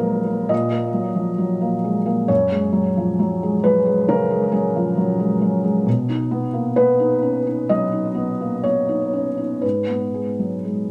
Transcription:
felt piano
Already playing: D#2 F3 F#3 A#3 A#4 B4 C#5 D#5 F5
0.00 G#3
0.26 A#3
0.49 A#2 D#5
0.72 A#3
0.94 F#3
1.16 F3
1.38 F#3
1.61 A#3
1.84 G#3
2.06 A#3
2.28 F#2 C#5
2.51 G#3
2.73 F#3
2.97 F3
3.19 F#3
3.43 G#3
3.64 F#3 B4
3.86 G#3
4.09 C#3 A#4
4.31 G#3
4.52 F#3 G#4
4.76 F3
4.97 F#3
5.19 G#3
5.41 F#3
5.64 G#3
5.87 B2
6.09 D#4
6.31 B3
6.53 A#3
6.76 B3 B4
7.00 D#4
7.22 C#4
7.47 D#4
7.69 F#3 D#5
7.92 D#4
8.15 B3
8.41 A#3
8.64 B3 C#5
8.89 D#4
9.13 C#4
9.37 D#4
9.61 G#2 B4
9.88 B3
10.14 G#3
10.39 F#3
10.65 G#3

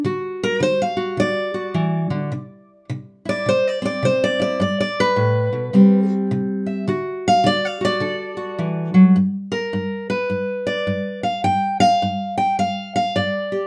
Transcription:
steel-string acoustic guitar
0.05 D3 F#4
0.43 A#4
0.60 D3 C5
0.82 F5
0.97 F#4
1.17 D3 D5
1.54 F#4
1.74 E3
2.10 D3
2.32 C3
2.90 C3
3.25 E4 D5
3.46 C3 C5
3.67 D5
3.82 C4 D5
4.03 C3 C5
4.24 D5
4.39 E4 D5
4.60 G2 D5
4.80 D5
5.00 B4
5.16 A2
5.53 B2
5.73 C3 G3 C4
6.31 C3
6.66 E5
6.88 D3 F#4
7.28 F5
7.44 D3 D5
7.65 F5
7.81 F#4 D5
8.00 D3 A4
8.37 F#4
8.59 E3
8.94 F#3
9.16 G2
9.52 A#4
9.73 G2
10.10 B4
10.30 G2
10.67 D5
10.87 G2
11.23 F5
11.44 G2 G5
11.80 F5
12.02 G2
12.38 G5
12.59 G2 F5
12.96 F5
13.16 G2 D5
13.52 G4

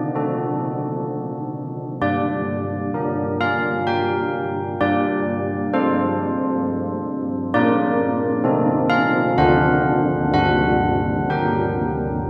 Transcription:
church bells
Already playing: D4 D5
0.15 F#4 A4
2.01 G3 D5
2.94 D4 A#4
3.41 F5
3.87 G5
4.81 G3 D5
5.74 F4 A4 C5
7.54 A#3 F4 A#4 D5
8.44 C4 D#4 A4
8.90 F5
9.38 D3 D4 C5 F#5
10.34 G3 F#5
11.30 D4 A#4 G5

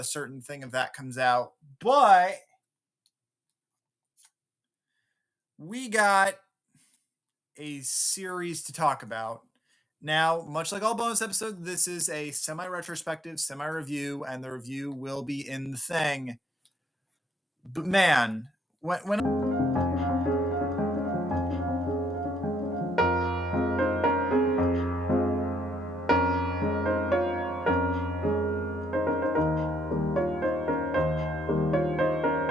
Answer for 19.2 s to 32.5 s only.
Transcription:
grand piano
Already playing: F2 A#3 C4 G#4 F5 G#5
19.25 G#3 G5
19.42 C4
19.51 F5
19.59 C3
19.75 F2 G#5
19.92 C#4
20.00 F5
20.09 C4
20.25 C#4 G#4
20.51 F5
20.61 C#4
20.78 G#3 G5
20.96 C#4
21.05 F5
21.14 F3
21.31 F2 G#5
21.50 C#4
21.59 F5
21.68 C4
21.87 C#4 G#4
22.15 F5
22.25 C#4
22.43 G#3 G5
22.62 C#4
22.72 F5
22.81 F3
22.98 F2 F4 A#4
23.53 G#3 C4 F4
23.79 D#4 C5
24.04 C#4 A#4
24.31 C4 G#4
24.58 F2
25.09 G#3 C4 F4
26.09 F2 C#4 A#4
26.62 G#3 C#4
26.86 D#4 C5
27.12 F4 C#5
27.66 F2 C#4 A#4
28.23 G#3 C#4 G#4
28.93 D#4 C5
29.07 C#4 A#4
29.22 D#4 C5
29.35 D#2 D#4 A#4
29.90 D#3 G3 A#3
30.16 F4 C#5
30.42 D#4 C5
30.68 C#4 A#4
30.94 D#2 D#4 C5
31.48 D#3 G3 A#3
31.73 F4 C#5
31.99 D#4 C5
32.24 C#4 A#4

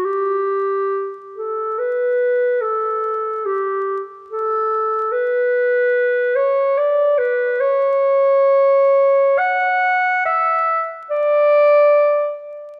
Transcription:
clarinet
0.05 G4
1.35 A4
1.79 B4
2.61 A4
3.46 G4
4.31 A4
5.12 B4
6.35 C#5
6.78 D5
7.18 B4
7.60 C#5
9.38 F#5
10.25 E5
11.10 D5

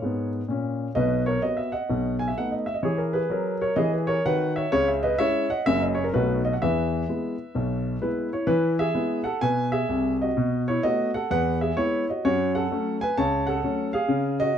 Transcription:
grand piano
Already playing: A#4 C#5
0.02 G#2 B3
0.48 A#2 C#4
0.95 B1 B2 B4 D#5
1.26 A#4 C#5
1.42 B3 F#4 D#5
1.57 E5
1.72 D#5 F#5
1.89 B1 B2
2.19 G#5
2.28 E5
2.37 A3 B3 D#4 F#5
2.52 D#5
2.66 E5
2.74 D#5
2.83 E3 G#4 C#5
2.98 A#4
3.13 G#4 B4
3.30 F#3 A#4
3.62 A#4 C#5
3.76 E3 G#4 D#5
3.92 B4
4.07 A#4 C#5
4.26 D#3 F#4 B4 F#5
4.56 C#5 E5
4.72 C#2 C#3 C#5
4.88 E5
5.03 B4 D#5
5.18 G#3 C#4 E4 C#5 E5
5.50 D#5 F#5
5.66 F#1 F#2 A#3 C#4 F#4 E5
5.81 D#5
5.95 C#5
6.04 A#4
6.14 B1 B2 A3 B3 D#4 F#4 B4
6.45 D#5
6.53 F#5
6.62 E2 E3 B4 E5
7.09 G#3 B3 E4
7.55 B1 B2
8.02 G#3 B3 E4 B4
8.33 E4 C#5
8.47 E3 E4 B4
8.79 G#4 E5
8.95 G#3 B3 E4
9.24 A4 F#5
9.41 B2 B4 G#5
9.72 G#4 E5
9.89 C2 C3
10.22 F#4 D#5
10.37 B2
10.68 E4 C#5
10.83 A3 B3 F#4 D#5
11.14 A4 F#5
11.31 E2 B4 F#5
11.61 G#4 E5
11.77 G#3 B3 E4 C#5
12.10 F#4 D#5
12.25 F#2 F#4 C#5
12.55 A4 F#5
12.71 F#3 A3 C#4
13.01 B4 G#5
13.17 C#2 C#5 A5
13.47 A4 F#5
13.63 F#3 A3 C#4
13.93 G#4 F5
14.08 C#3
14.40 F#4 D#5

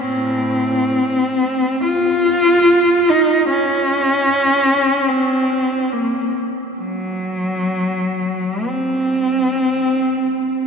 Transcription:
cello
0.03 A2 C4
1.84 F4
3.10 D#4
3.49 C#4
5.08 C4
5.93 A#3
6.79 F#3
8.66 C4

